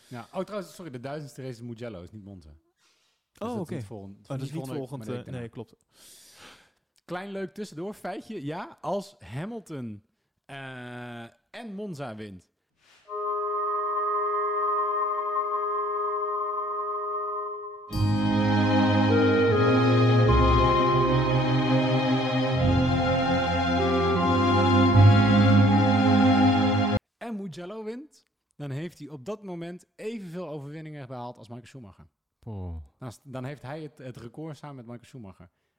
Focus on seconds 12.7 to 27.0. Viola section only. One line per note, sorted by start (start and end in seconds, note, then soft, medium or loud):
17.93 19.46 C4 soft
19.50 20.27 C4 soft
20.28 21.05 C4 soft
21.06 22.60 C4 soft
22.62 24.14 C4 soft
24.18 24.93 C4 soft
24.95 25.70 C4 soft
25.71 26.97 C4 soft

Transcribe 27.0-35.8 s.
en Mugello wint, dan heeft hij op dat moment evenveel overwinningen behaald als Michael Schumacher. Is- dan heeft hij het, het record samen met Michael Schumacher.